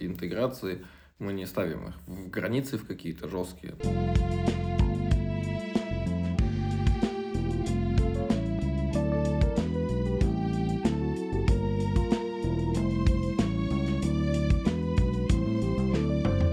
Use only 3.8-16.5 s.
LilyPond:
<<
  \new Staff \with { instrumentName = "String section" } { \time 4/4 \key g \dorian \tempo 4 = 94 <f' f''>2 <e' e''>2 | <g' g''>2 <f' f''>4 <e' e''>4 | <a' a''>4 <b' b''>4 <g' g''>4 <a' a''>4 | <bes' bes''>2 <c'' c'''>4 <cis'' cis'''>4 |
<d'' d'''>4 <b' b''>4 <c'' c'''>4 <d'' d'''>4 | }
  \new Staff \with { instrumentName = "Tine electric piano" } { \time 4/4 \key g \dorian << { a'2. r4 | r4 g'8 e'16 f'8. a'16 cis''8 r8. | d''16 d''8 bes'16 b'16 b'8 g'4~ g'16 a'16 fis'8 g'16 | bes'8. f'8. e'2~ e'8 |
r2 r8 g'8 a'16 d''16 c''8 | } \\ { <g a f'>8 r4 <g a f'>8 r2 | <a bes f'>2 <g a c'>4 <g cis' e'>4 | <fis c' e'>8 r8 <gis d' fis'>4 <g c' e'>8 r8 <fis c' e'>4 | <g bes f'>8 r4. <g a e'>8 r8 <g cis' e'>4 |
<fis c' e'>8 r8 <gis d' fis'>4 <g c' e'>4 <fis c' e'>4 | } >> }
  \new Staff \with { instrumentName = "Fingered electric bass" } { \clef bass \time 4/4 \key g \dorian f,,4. g,,4~ g,,16 r8 f,,16 f,8 | g,,4 r8 e,,8 f,,4 a,,8 cis,8 | d,4 e,8 b,,8 a,,4 d,8 r16 fis,,16 | g,,4 r8 e,,8 f,,4 a,,8 cis,8 |
d,4 e,8 b,,8 a,,16 a,16 a,,16 c,16 d,8 fis,,16 r16 | }
  \new DrumStaff \with { instrumentName = "Drums" } \drummode { \time 4/4 hh8 <hh bd>16 hh16 <hh sn>16 hh16 <hh bd>16 hh16 <hh bd>8 hh16 hh16 <hh sn>8 hh16 <hh sn>16 | <cymc bd>8 hh16 <hh bd>16 <hh sn>8 hh16 hh16 hh8 <hh bd>16 hh16 <hh sn>16 hh16 hh16 hh16 | hh8 hh16 <hh bd>16 <hh sn>16 hh16 hh16 hh16 <hh bd>8 hh16 hh16 <hh sn>8 hh16 hh16 | <hh bd>8 hh16 <hh bd>16 <hh sn>8 hh16 hh16 hh16 hh16 <hh bd>16 hh16 <hh sn>8 hh16 <hh sn>16 |
hh8 hh16 <hh bd>16 <hh sn>16 hh16 <hh bd>16 hh16 <hh bd>8 hh16 hh16 sn8 toml16 tomfh16 | }
>>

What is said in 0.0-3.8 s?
интеграции, мы не ставим их в границы в какие-то жесткие.